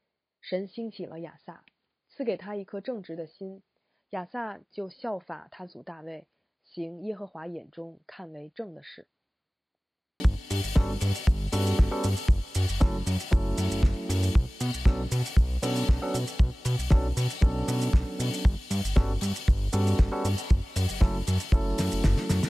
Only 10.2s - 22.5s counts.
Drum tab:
HH |--o---o---o---o-|--o---o---o---o-|--o---o---o---o-|--o---o---o---o-|
SH |x-xxx-xxx-xxx-xx|x-xxx-xxx-xxx-xx|x-xxx-xxx-xxx-xx|x-xxx-xxx-xxx-xx|
SD |----o-------o---|----o-------o---|----o-------o---|----o-------o---|
BD |o---o---o---o---|o---o---o---o---|o---o---o---o---|o---o---o---o---|

HH |--o---o---o---o-|--o---o---o---o-|
SH |x-xxx-xxx-xxx-xx|x-xxx-xxx-xxx-xx|
SD |----o-------o---|----o-----o-oooo|
BD |o---o---o---o---|o---o---o-------|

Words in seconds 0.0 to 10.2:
神兴起了亚萨，赐给他一颗正直的心。亚萨就效法他祖大卫，行耶和华眼中看为正的事。